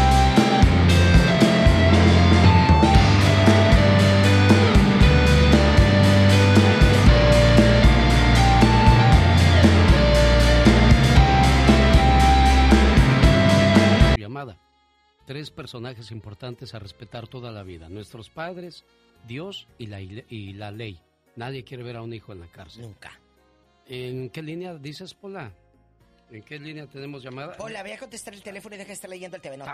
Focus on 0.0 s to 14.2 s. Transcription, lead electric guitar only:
0, 0, Header, 1, 2, 480
1, 0, Start_track
1, 0, Tempo, 514580
1, 825, Time_signature, 4, 2, 24, 8
1, 13207, End_track
2, 0, Start_track
2, 0, Title_t, "Lead electric guitar"
2, 0, Program_c, 0, 29
2, 0, Note_on_c, 0, 79, 87
2, 540, Note_off_c, 0, 79, 0
2, 830, Note_on_c, 0, 72, 91
2, 1196, Note_on_c, 0, 76, 89
2, 1198, Note_off_c, 0, 72, 0
2, 1799, Note_off_c, 0, 76, 0
2, 1803, Note_on_c, 0, 77, 83
2, 2280, Note_on_c, 0, 81, 113
2, 2476, Note_off_c, 0, 77, 0
2, 2643, Note_off_c, 0, 81, 0
2, 2650, Note_on_c, 0, 79, 87
2, 2760, Note_off_c, 0, 79, 0
2, 2776, Note_on_c, 0, 77, 91
2, 2837, Note_off_c, 0, 77, 0
2, 3040, Note_on_c, 0, 76, 105
2, 3506, Note_off_c, 0, 76, 0
2, 3516, Note_on_c, 0, 74, 80
2, 3725, Note_off_c, 0, 74, 0
2, 3737, Note_on_c, 0, 74, 77
2, 3945, Note_off_c, 0, 74, 0
2, 3961, Note_on_c, 0, 71, 66
2, 4400, Note_off_c, 0, 71, 0
2, 4689, Note_on_c, 0, 71, 77
2, 5161, Note_on_c, 0, 74, 80
2, 5171, Note_off_c, 0, 71, 0
2, 5640, Note_off_c, 0, 74, 0
2, 5651, Note_on_c, 0, 74, 76
2, 5885, Note_off_c, 0, 74, 0
2, 5895, Note_on_c, 0, 71, 72
2, 6127, Note_off_c, 0, 71, 0
2, 6148, Note_on_c, 0, 71, 93
2, 6463, Note_off_c, 0, 71, 0
2, 6610, Note_on_c, 0, 74, 103
2, 6968, Note_off_c, 0, 74, 0
2, 6981, Note_on_c, 0, 74, 90
2, 7300, Note_off_c, 0, 74, 0
2, 7304, Note_on_c, 0, 77, 101
2, 7799, Note_off_c, 0, 77, 0
2, 7805, Note_on_c, 0, 79, 100
2, 8037, Note_off_c, 0, 79, 0
2, 8040, Note_on_c, 0, 81, 102
2, 8368, Note_off_c, 0, 81, 0
2, 8392, Note_on_c, 0, 79, 80
2, 8512, Note_off_c, 0, 79, 0
2, 8535, Note_on_c, 0, 77, 92
2, 8968, Note_off_c, 0, 77, 0
2, 9250, Note_on_c, 0, 74, 71
2, 9948, Note_off_c, 0, 74, 0
2, 9952, Note_on_c, 0, 77, 98
2, 10405, Note_on_c, 0, 79, 109
2, 10443, Note_off_c, 0, 77, 0
2, 10660, Note_on_c, 0, 77, 98
2, 10662, Note_off_c, 0, 79, 0
2, 10891, Note_off_c, 0, 77, 0
2, 10894, Note_on_c, 0, 76, 99
2, 11147, Note_off_c, 0, 76, 0
2, 11152, Note_on_c, 0, 79, 87
2, 11831, Note_off_c, 0, 79, 0
2, 12344, Note_on_c, 0, 76, 84
2, 12838, Note_off_c, 0, 76, 0
2, 12868, Note_on_c, 0, 76, 89
2, 13207, Note_off_c, 0, 76, 0
2, 13207, End_track
0, 0, End_of_file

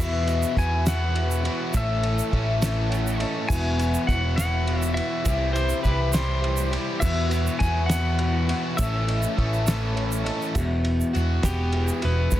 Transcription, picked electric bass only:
0, 0, Header, 1, 2, 480
1, 0, Start_track
1, 0, Tempo, 587659
1, 1420, Time_signature, 6, 3, 24, 8
1, 10123, End_track
2, 0, Start_track
2, 0, Title_t, "Picked electric bass"
2, 0, Program_c, 0, 34
2, 0, Note_on_c, 0, 40, 98
2, 351, Note_off_c, 0, 40, 0
2, 464, Note_on_c, 0, 40, 98
2, 1204, Note_off_c, 0, 40, 0
2, 1423, Note_on_c, 0, 33, 107
2, 1793, Note_off_c, 0, 33, 0
2, 1901, Note_on_c, 0, 33, 89
2, 2642, Note_off_c, 0, 33, 0
2, 2859, Note_on_c, 0, 28, 88
2, 3230, Note_off_c, 0, 28, 0
2, 3335, Note_on_c, 0, 28, 89
2, 4078, Note_off_c, 0, 28, 0
2, 4293, Note_on_c, 0, 36, 101
2, 4666, Note_off_c, 0, 36, 0
2, 4775, Note_on_c, 0, 36, 90
2, 5518, Note_off_c, 0, 36, 0
2, 5733, Note_on_c, 0, 40, 95
2, 6106, Note_off_c, 0, 40, 0
2, 6215, Note_on_c, 0, 40, 96
2, 6959, Note_off_c, 0, 40, 0
2, 7178, Note_on_c, 0, 33, 107
2, 7550, Note_off_c, 0, 33, 0
2, 7662, Note_on_c, 0, 33, 93
2, 8405, Note_off_c, 0, 33, 0
2, 8623, Note_on_c, 0, 28, 92
2, 8994, Note_off_c, 0, 28, 0
2, 9113, Note_on_c, 0, 40, 91
2, 9294, Note_off_c, 0, 40, 0
2, 9342, Note_on_c, 0, 28, 94
2, 9714, Note_off_c, 0, 28, 0
2, 9835, Note_on_c, 0, 28, 80
2, 10017, Note_off_c, 0, 28, 0
2, 10060, Note_on_c, 0, 28, 98
2, 10123, Note_off_c, 0, 28, 0
2, 10123, End_track
0, 0, End_of_file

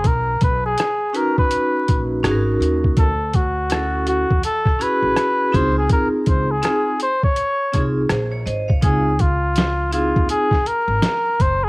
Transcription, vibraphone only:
0, 0, Header, 1, 2, 480
1, 0, Start_track
1, 0, Key_signature, -5, "major"
1, 0, Tempo, 731707
1, 30, Time_signature, 4, 2, 24, 8
1, 7666, End_track
2, 0, Start_track
2, 0, Title_t, "Vibraphone"
2, 0, Program_c, 0, 11
2, 741, Note_on_c, 0, 61, 61
2, 745, Note_on_c, 0, 63, 57
2, 747, Note_on_c, 0, 66, 57
2, 751, Note_on_c, 0, 71, 72
2, 1428, Note_off_c, 0, 61, 0
2, 1430, Note_off_c, 0, 63, 0
2, 1431, Note_off_c, 0, 66, 0
2, 1434, Note_off_c, 0, 71, 0
2, 1463, Note_on_c, 0, 61, 78
2, 1467, Note_on_c, 0, 63, 73
2, 1471, Note_on_c, 0, 66, 73
2, 1476, Note_on_c, 0, 68, 67
2, 1517, Note_on_c, 0, 70, 83
2, 1525, Note_off_c, 0, 68, 0
2, 1947, Note_off_c, 0, 61, 0
2, 1949, Note_off_c, 0, 63, 0
2, 1951, Note_off_c, 0, 66, 0
2, 1973, Note_off_c, 0, 70, 0
2, 2425, Note_on_c, 0, 61, 63
2, 2428, Note_on_c, 0, 64, 54
2, 2433, Note_on_c, 0, 66, 60
2, 2433, Note_on_c, 0, 69, 72
2, 2786, Note_off_c, 0, 61, 0
2, 2787, Note_off_c, 0, 64, 0
2, 2789, Note_off_c, 0, 66, 0
2, 2790, Note_off_c, 0, 69, 0
2, 3143, Note_on_c, 0, 61, 68
2, 3147, Note_on_c, 0, 64, 62
2, 3150, Note_on_c, 0, 66, 67
2, 3155, Note_on_c, 0, 68, 74
2, 3622, Note_on_c, 0, 60, 80
2, 3624, Note_off_c, 0, 68, 0
2, 3626, Note_on_c, 0, 63, 68
2, 3627, Note_off_c, 0, 61, 0
2, 3629, Note_off_c, 0, 64, 0
2, 3629, Note_on_c, 0, 65, 67
2, 3630, Note_off_c, 0, 66, 0
2, 3632, Note_on_c, 0, 68, 81
2, 4224, Note_off_c, 0, 60, 0
2, 4226, Note_off_c, 0, 63, 0
2, 4228, Note_off_c, 0, 65, 0
2, 4229, Note_off_c, 0, 68, 0
2, 4344, Note_on_c, 0, 60, 66
2, 4347, Note_on_c, 0, 63, 60
2, 4351, Note_on_c, 0, 65, 63
2, 4354, Note_on_c, 0, 68, 77
2, 4531, Note_off_c, 0, 60, 0
2, 4533, Note_off_c, 0, 63, 0
2, 4535, Note_off_c, 0, 65, 0
2, 4536, Note_off_c, 0, 68, 0
2, 5066, Note_on_c, 0, 60, 66
2, 5070, Note_on_c, 0, 63, 58
2, 5073, Note_on_c, 0, 65, 55
2, 5077, Note_on_c, 0, 68, 71
2, 5252, Note_off_c, 0, 60, 0
2, 5254, Note_off_c, 0, 63, 0
2, 5256, Note_off_c, 0, 65, 0
2, 5258, Note_off_c, 0, 68, 0
2, 5311, Note_on_c, 0, 72, 56
2, 5313, Note_on_c, 0, 68, 47
2, 5450, Note_off_c, 0, 72, 0
2, 5451, Note_off_c, 0, 68, 0
2, 5455, Note_on_c, 0, 73, 68
2, 5544, Note_off_c, 0, 73, 0
2, 5548, Note_on_c, 0, 75, 67
2, 5550, Note_on_c, 0, 72, 62
2, 5689, Note_off_c, 0, 75, 0
2, 5690, Note_off_c, 0, 72, 0
2, 5695, Note_on_c, 0, 77, 60
2, 5699, Note_on_c, 0, 73, 49
2, 5782, Note_on_c, 0, 60, 63
2, 5786, Note_on_c, 0, 63, 60
2, 5789, Note_on_c, 0, 65, 55
2, 5792, Note_on_c, 0, 68, 68
2, 5924, Note_off_c, 0, 77, 0
2, 5926, Note_off_c, 0, 73, 0
2, 5970, Note_off_c, 0, 60, 0
2, 5972, Note_off_c, 0, 63, 0
2, 5974, Note_off_c, 0, 65, 0
2, 5976, Note_off_c, 0, 68, 0
2, 6501, Note_on_c, 0, 60, 57
2, 6505, Note_on_c, 0, 63, 53
2, 6508, Note_on_c, 0, 64, 43
2, 6512, Note_on_c, 0, 68, 62
2, 6550, Note_on_c, 0, 65, 55
2, 6561, Note_off_c, 0, 64, 0
2, 6863, Note_off_c, 0, 60, 0
2, 6865, Note_off_c, 0, 63, 0
2, 6869, Note_off_c, 0, 68, 0
2, 6888, Note_off_c, 0, 65, 0
2, 7666, End_track
0, 0, End_of_file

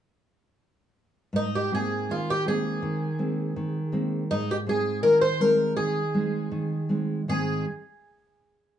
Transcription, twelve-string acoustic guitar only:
0, 0, Header, 1, 2, 480
1, 0, Start_track
1, 0, Key_signature, -4, "major"
1, 0, Tempo, 762389
1, 840, Time_signature, 2, 2, 24, 8
1, 1318, Tempo, 736196
1, 4198, Tempo, 759494
1, 5634, End_track
2, 0, Start_track
2, 0, Title_t, "Twelve-string acoustic guitar"
2, 0, Program_c, 0, 25
2, 856, Note_on_c, 0, 63, 82
2, 972, Note_off_c, 0, 63, 0
2, 978, Note_on_c, 0, 67, 72
2, 1092, Note_off_c, 0, 67, 0
2, 1099, Note_on_c, 0, 68, 72
2, 1330, Note_on_c, 0, 65, 66
2, 1337, Note_off_c, 0, 68, 0
2, 1451, Note_off_c, 0, 65, 0
2, 1455, Note_on_c, 0, 67, 78
2, 1568, Note_off_c, 0, 67, 0
2, 1570, Note_on_c, 0, 68, 72
2, 2500, Note_off_c, 0, 68, 0
2, 2762, Note_on_c, 0, 63, 81
2, 2886, Note_off_c, 0, 63, 0
2, 2894, Note_on_c, 0, 67, 73
2, 2927, Note_off_c, 0, 67, 0
2, 3012, Note_on_c, 0, 68, 69
2, 3230, Note_off_c, 0, 68, 0
2, 3232, Note_on_c, 0, 70, 80
2, 3350, Note_off_c, 0, 70, 0
2, 3352, Note_on_c, 0, 72, 86
2, 3481, Note_off_c, 0, 72, 0
2, 3481, Note_on_c, 0, 70, 76
2, 3709, Note_off_c, 0, 70, 0
2, 3712, Note_on_c, 0, 68, 77
2, 4413, Note_off_c, 0, 68, 0
2, 4694, Note_on_c, 0, 68, 76
2, 4916, Note_off_c, 0, 68, 0
2, 5634, End_track
0, 0, End_of_file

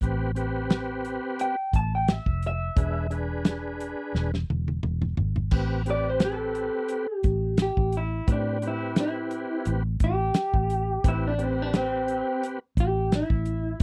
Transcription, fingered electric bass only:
0, 0, Header, 1, 2, 480
1, 0, Start_track
1, 0, Key_signature, 0, "minor"
1, 0, Tempo, 689655
1, 9, Time_signature, 4, 2, 24, 8
1, 9620, End_track
2, 0, Start_track
2, 0, Title_t, "Fingered electric bass"
2, 0, Program_c, 0, 33
2, 10, Note_on_c, 0, 33, 95
2, 817, Note_off_c, 0, 33, 0
2, 1209, Note_on_c, 0, 33, 86
2, 1518, Note_off_c, 0, 33, 0
2, 1574, Note_on_c, 0, 29, 71
2, 1871, Note_off_c, 0, 29, 0
2, 1927, Note_on_c, 0, 28, 97
2, 2735, Note_off_c, 0, 28, 0
2, 2886, Note_on_c, 0, 28, 99
2, 3088, Note_off_c, 0, 28, 0
2, 3132, Note_on_c, 0, 28, 75
2, 3332, Note_off_c, 0, 28, 0
2, 3371, Note_on_c, 0, 28, 75
2, 3585, Note_off_c, 0, 28, 0
2, 3610, Note_on_c, 0, 32, 74
2, 3825, Note_off_c, 0, 32, 0
2, 3845, Note_on_c, 0, 33, 99
2, 4654, Note_off_c, 0, 33, 0
2, 5043, Note_on_c, 0, 33, 86
2, 5355, Note_off_c, 0, 33, 0
2, 5409, Note_on_c, 0, 33, 73
2, 5708, Note_off_c, 0, 33, 0
2, 5763, Note_on_c, 0, 45, 95
2, 6574, Note_off_c, 0, 45, 0
2, 6730, Note_on_c, 0, 33, 103
2, 6931, Note_off_c, 0, 33, 0
2, 6965, Note_on_c, 0, 33, 82
2, 7169, Note_off_c, 0, 33, 0
2, 7335, Note_on_c, 0, 33, 72
2, 7632, Note_off_c, 0, 33, 0
2, 7687, Note_on_c, 0, 33, 96
2, 8497, Note_off_c, 0, 33, 0
2, 8889, Note_on_c, 0, 33, 90
2, 9200, Note_off_c, 0, 33, 0
2, 9258, Note_on_c, 0, 33, 71
2, 9555, Note_off_c, 0, 33, 0
2, 9620, End_track
0, 0, End_of_file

